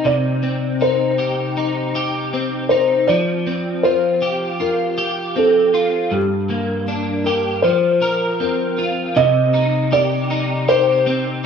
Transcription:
0.00 0.42 C4 medium
0.00 0.80 D#4 medium
0.00 1.18 G4 medium
0.05 3.08 C3 medium
0.05 0.77 D5 loud
0.43 2.33 C4 medium
0.81 1.56 D#4 medium
0.81 1.91 C5 medium
1.18 1.95 G4 medium
1.57 2.69 D#4 medium
1.95 3.87 G4 medium
2.33 3.46 C4 medium
2.69 3.16 D#4 medium
2.69 3.09 C5 medium
3.07 6.12 F3 medium
3.07 3.86 D5 loud
3.47 5.35 C4 medium
3.83 4.59 F4 medium
3.83 4.56 C5 medium
4.22 4.97 G4 medium
4.60 5.73 F4 medium
4.60 5.39 A#4 medium
4.98 6.19 G4 medium
5.36 6.20 C4 medium
5.36 6.15 A4 medium
5.74 6.20 F4 medium
6.11 7.71 G2 medium
6.11 6.84 G4 medium
6.50 7.71 A#3 medium
6.88 7.72 D4 medium
7.24 7.72 G4 medium
7.24 7.64 A#4 medium
7.62 9.23 F3 medium
7.62 8.73 C5 medium
8.02 9.23 A#4 medium
8.40 11.06 C4 medium
8.40 9.19 A#4 medium
8.78 9.24 F4 medium
9.16 11.46 C3 medium
9.16 9.94 D#5 loud
9.54 10.29 D#4 medium
9.92 10.68 G4 medium
9.92 10.71 D5 loud
10.30 11.43 D#4 medium
10.68 11.46 G4 medium
10.68 11.46 C5 loud
11.06 11.46 C4 medium

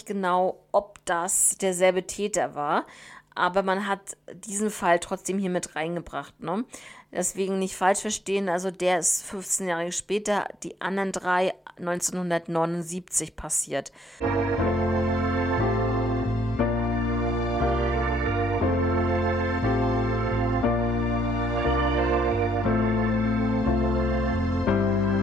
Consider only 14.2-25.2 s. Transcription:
14.20 14.55 C3 soft
14.20 14.37 A#3 medium
14.20 14.55 A#3 soft
14.20 14.37 C#4 soft
14.20 14.55 C#4 soft
14.20 14.57 C#4 medium
14.20 14.37 E4 soft
14.20 14.55 E4 medium
14.20 14.37 C5 medium
14.20 14.56 E5 soft
14.20 14.57 A#5 soft
14.20 16.56 C6 medium
14.24 14.55 G1 medium
14.24 14.57 A#4 medium
14.57 15.55 F1 medium
14.57 15.37 A3 medium
14.57 15.58 A3 soft
14.57 15.37 C4 medium
14.57 15.56 C4 medium
14.57 15.38 F4 medium
14.57 15.60 F4 medium
14.57 14.65 B4 medium
14.57 16.58 C5 medium
14.57 18.57 F5 medium
14.57 16.58 A5 medium
14.62 15.64 A4 medium
14.66 15.41 C5 medium
15.57 16.21 A1 medium
15.57 16.38 A3 medium
15.57 15.91 A3 soft
15.57 15.92 C4 soft
15.57 16.38 C4 soft
15.57 16.38 F4 soft
15.57 15.92 F4 medium
15.57 16.39 G4 medium
15.93 16.23 A3 soft
15.93 16.23 C4 soft
15.93 16.23 F4 soft
16.25 16.57 A1 medium
16.57 17.56 A#1 medium
16.57 17.57 A#2 medium
16.57 17.39 A#3 medium
16.57 18.57 A#3 soft
16.57 17.39 D4 medium
16.57 18.58 D4 soft
16.57 17.39 F4 medium
16.57 18.58 F4 soft
16.57 18.59 D5 medium
16.57 17.39 D5 medium
16.57 18.58 D6 medium
17.60 18.24 C2 medium
17.60 18.40 A#3 soft
17.60 18.40 D4 soft
17.60 18.40 F4 soft
17.60 17.91 G4 medium
17.60 18.41 F5 medium
17.93 18.29 A4 medium
18.26 18.58 G1 medium
18.26 18.52 A#4 medium
18.53 18.61 A#4 medium
18.59 19.58 F1 medium
18.59 18.68 G#3 soft
18.59 19.06 A3 soft
18.59 19.58 C4 soft
18.59 19.41 C4 medium
18.59 19.59 F4 medium
18.59 19.41 F4 medium
18.59 19.58 A4 medium
18.59 20.60 C5 medium
18.59 19.41 C5 medium
18.59 24.63 F5 medium
18.59 20.60 A5 medium
18.59 20.60 C6 medium
18.68 19.44 A3 medium
19.62 20.26 A1 medium
19.62 20.42 A3 soft
19.62 20.60 C4 soft
19.62 20.42 C4 soft
19.62 20.60 F4 soft
19.62 20.42 F4 soft
19.62 20.43 G4 medium
19.62 20.35 A4 medium
20.31 20.61 A1 medium
20.63 21.61 A#1 medium
20.63 21.61 A#2 medium
20.63 21.43 A#3 medium
20.63 22.61 A#3 soft
20.63 21.43 D4 medium
20.63 22.62 D4 soft
20.63 21.43 F4 medium
20.63 22.62 F4 soft
20.63 21.43 D5 medium
20.63 22.65 D5 medium
20.63 22.65 A#5 medium
20.63 22.65 D6 medium
21.57 21.65 C#5 medium
21.62 22.28 C2 medium
21.62 22.44 A#3 soft
21.62 22.44 D4 soft
21.62 22.44 F4 soft
21.62 22.44 A#4 medium
21.62 21.98 D5 medium
21.98 22.29 C5 medium
22.31 22.63 G1 medium
22.31 22.47 A#4 medium
22.63 23.62 A1 medium
22.63 23.62 A2 medium
22.63 23.09 A3 soft
22.63 23.44 A3 medium
22.63 23.62 C4 medium
22.63 23.44 C4 medium
22.63 23.10 F4 medium
22.63 23.45 F4 medium
22.63 23.63 A4 medium
22.63 25.22 C5 medium
22.63 23.45 C5 medium
22.63 24.65 A5 medium
22.63 25.22 C6 medium
23.64 24.30 C2 medium
23.64 24.62 A3 soft
23.64 24.46 A3 medium
23.64 24.62 C4 soft
23.64 24.46 C4 soft
23.64 24.38 F4 medium
23.64 24.46 F4 soft
23.64 24.46 C5 medium
24.32 24.64 F1 medium
24.67 25.22 G1 medium
24.67 25.22 G2 medium
24.67 25.22 G3 medium
24.67 25.22 G3 soft
24.67 25.22 C4 medium
24.67 25.22 C4 soft
24.67 25.22 E4 soft
24.67 25.22 E4 medium
24.67 25.22 C5 medium
24.67 25.22 E5 medium
24.67 25.22 G5 medium

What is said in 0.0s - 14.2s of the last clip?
genau, ob das derselbe Täter war aber man hat diesen Fall trotzdem hier mit reingebracht. Ne? Deswegen nicht falsch verstehen, also der ist 15 Jahre später, die anderen drei 1979 passiert.